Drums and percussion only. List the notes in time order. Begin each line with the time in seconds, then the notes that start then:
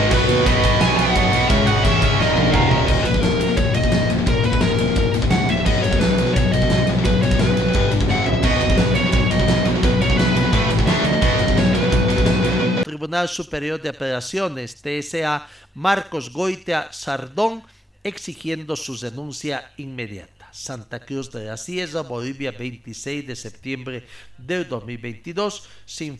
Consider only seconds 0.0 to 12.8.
0.11 kick, crash
0.29 ride
0.46 kick, ride
0.64 kick, ride
0.81 snare, ride
0.99 ride
1.16 kick, ride
1.33 ride
1.50 kick, ride
1.67 ride
1.85 kick, ride
2.02 kick, ride
2.21 snare
2.37 high tom
2.54 kick, mid tom
2.71 floor tom
2.88 kick, crash
3.05 ride
3.14 kick
3.23 snare, ride
3.41 ride
3.57 kick, ride
3.74 ride
3.84 kick
3.92 snare, ride
4.10 ride
4.27 kick, ride
4.44 ride
4.53 kick
4.61 snare, ride
4.78 ride
4.96 kick, ride
5.14 ride
5.22 kick
5.31 snare, ride
5.49 ride
5.66 kick, crash
5.84 ride
5.93 kick
6.01 snare, ride
6.18 ride
6.36 kick, ride
6.53 ride
6.62 kick
6.70 snare, ride
6.87 ride
7.05 kick, ride
7.23 ride
7.31 kick
7.39 snare, ride
7.57 ride
7.73 kick, ride
7.91 ride
8.01 kick
8.08 snare
8.26 floor tom
8.43 kick, crash
8.61 ride
8.70 kick
8.78 snare, ride
8.95 ride
9.12 kick, ride
9.31 ride
9.40 kick
9.48 snare, ride
9.65 ride
9.83 kick, ride
10.02 ride
10.10 kick
10.19 snare, ride
10.37 ride
10.53 kick, ride
10.70 ride
10.79 kick
10.87 snare, ride
11.05 ride
11.22 kick, crash
11.39 ride
11.48 kick
11.57 snare, ride
11.75 ride
11.92 kick, ride
12.10 ride
12.18 kick
12.26 snare, ride
12.44 ride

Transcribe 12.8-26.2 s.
Tribunal Superior de Apelaciones, TSA, Marcos Goitea Sardón, exigiendo su renuncia inmediata. Santa Cruz de la Sierra, Bolivia, 26 de septiembre del 2022. Sin